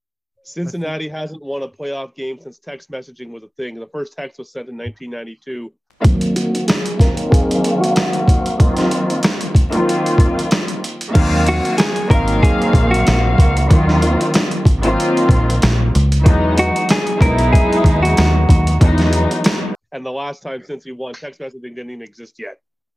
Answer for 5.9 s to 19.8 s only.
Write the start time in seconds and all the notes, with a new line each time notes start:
6.01 D#3 F#3 A#3 C4 F5, kick, closed hi-hat
6.21 closed hi-hat
6.36 F#4, closed hi-hat
6.55 closed hi-hat
6.68 G#4, snare, closed hi-hat
6.86 closed hi-hat
6.98 D#3 F#3 A#3 C4 A#4 F5, kick, snare, closed hi-hat
7.17 closed hi-hat
7.31 G#4, kick, closed hi-hat
7.51 closed hi-hat
7.64 closed hi-hat
7.81 F#4, closed hi-hat
7.96 snare, closed hi-hat
8.13 closed hi-hat
8.28 kick, closed hi-hat
8.46 closed hi-hat
8.57 D#3 F#3 A#3 C4 F4, kick, closed hi-hat
8.77 snare, closed hi-hat
8.91 closed hi-hat
9.10 closed hi-hat
9.23 snare, closed hi-hat
9.41 closed hi-hat
9.55 kick, closed hi-hat
9.71 D#3 F#3 A#3 C4 F4, closed hi-hat
9.89 closed hi-hat
10.06 closed hi-hat
10.18 kick, closed hi-hat
10.39 closed hi-hat
10.51 snare, closed hi-hat
10.68 closed hi-hat
10.84 closed hi-hat
11.01 closed hi-hat
11.12 D#2 D#3 F#3 A#3 C4 F5, kick, closed hi-hat, crash
11.47 F#4, closed hi-hat
11.65 closed hi-hat
11.78 G#4, snare, closed hi-hat
11.96 closed hi-hat
12.09 G#1 D#3 F#3 A#3 C4 A#4 F5, kick, closed hi-hat
12.28 closed hi-hat
12.43 G#4, kick, closed hi-hat
12.62 closed hi-hat
12.73 A#1, kick, closed hi-hat
12.91 F#4, closed hi-hat
13.07 A#1, snare, closed hi-hat
13.38 C#2, kick, closed hi-hat
13.57 closed hi-hat
13.68 D#2 D#3 F#3 A#3 C4 F4, kick, closed hi-hat
13.89 snare
14.02 closed hi-hat
14.21 closed hi-hat
14.34 snare, closed hi-hat
14.51 closed hi-hat
14.65 G#1, kick, closed hi-hat
14.82 D#3 F#3 A#3 C4 F4, closed hi-hat
15.00 closed hi-hat
15.17 closed hi-hat
15.29 A#1, kick, closed hi-hat
15.50 closed hi-hat
15.62 A#1, snare, closed hi-hat
15.95 C#2, closed hi-hat
16.12 closed hi-hat
16.24 E2 E3 F#3 G#3 B3 D#4, kick, closed hi-hat
16.58 F#4, closed hi-hat
16.76 closed hi-hat
16.89 G#4, snare, closed hi-hat
17.07 closed hi-hat
17.20 B1 F#3 G#3 B3 D#4 E4 A#4, kick, closed hi-hat
17.38 closed hi-hat
17.53 G#4, kick, closed hi-hat
17.72 closed hi-hat
17.84 D#2, kick, closed hi-hat
18.03 F#4, closed hi-hat
18.17 D#2, snare, closed hi-hat
18.49 D#2, kick, closed hi-hat
18.67 closed hi-hat
18.81 E2 E3 F#3 G#3 B3 D#4, kick, closed hi-hat
18.98 snare, closed hi-hat
19.13 closed hi-hat
19.31 closed hi-hat
19.44 snare, closed hi-hat